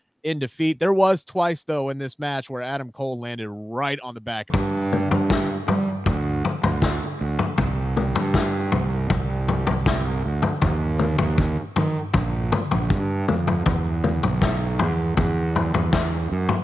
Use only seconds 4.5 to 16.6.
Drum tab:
SD |----o-------o---|----o-------o---|----------------|----o-------o---|
T2 |--o-------------|--o-------------|--o-------o---o-|--o-------------|
FT |o--o--o-o-oo---o|o--o--o-o-oo---o|o--o--o-o-oo---o|o--o--o-o-oo---o|
BD |o---o---o---o---|o---o---o---o---|o---o---o---o---|o---o---o---o---|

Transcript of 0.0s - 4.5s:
in defeat. There was twice, though, in this match where Adam Cole landed right on the back